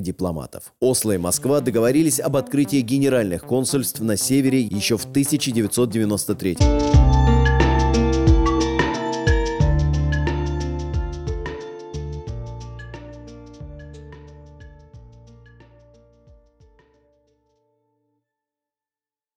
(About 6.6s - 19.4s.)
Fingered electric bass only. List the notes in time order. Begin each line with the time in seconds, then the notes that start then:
Already playing: C2
6.94 C2
9.60 D2
11.94 D2
12.27 A#1
13.60 D2
14.94 A#1
16.79 C2